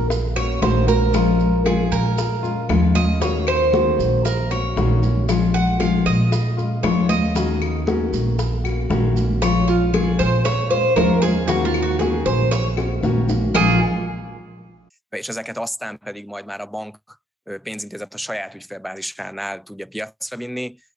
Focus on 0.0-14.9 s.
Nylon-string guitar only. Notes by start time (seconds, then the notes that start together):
0.10 muted nylon-string guitar stroke
0.36 A#3 C#4 F#4
0.61 D#3 A#3 C#4 F#4
0.87 A#3 C#4 F#4
1.12 F3 G#3 C#4 F4
1.64 F3 G#3 C#4 F4
2.17 muted nylon-string guitar stroke
2.43 G#3 C#4 F4
2.69 F3 G#3 C#4 F4
2.95 G#3 C#4 F4
3.20 D#3 A#3 C#4 F#4
3.72 D#3 A#3 C#4 F#4
4.25 muted nylon-string guitar stroke
4.51 A#3 C#4 F#4
4.76 D#3 A#3 C#4 F#4
5.02 A#3 C#4 F#4
5.28 F3 G#3 C#4 F4
5.79 F3 G#3 C#4 F4
6.31 muted nylon-string guitar stroke
6.57 G#3 C#4 F4
6.83 F3 G#3 C#4 F4
7.08 G#3 C#4 F4
7.34 D#3 A#3 C#4 F#4
7.86 D#3 A#3 C#4 F#4
8.39 muted nylon-string guitar stroke
8.64 A#3 C#4 F#4
8.89 D#3 A#3 C#4 F#4
9.15 A#3 C#4 F#4
9.41 F3 G#3 C#4 F4
9.93 F3 G#3 C#4 F4
10.45 muted nylon-string guitar stroke
10.70 G#3 C#4 F4
10.96 F3 G#3 C#4 F4
11.22 G#3 C#4 F4
11.47 D#3 A#3 C#4 F#4
11.99 D#3 A#3 C#4 F#4
12.51 muted nylon-string guitar stroke
12.77 A#3 C#4 F#4
13.02 D#3 A#3 C#4 F#4
13.29 A#3 C#4 F#4
13.54 A#2 F3 G#3 C#4 F4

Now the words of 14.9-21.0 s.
és ezeket aztán pedig majd már a bank pénzintézet a saját ügyfélbázisánál tudja piacra vinni,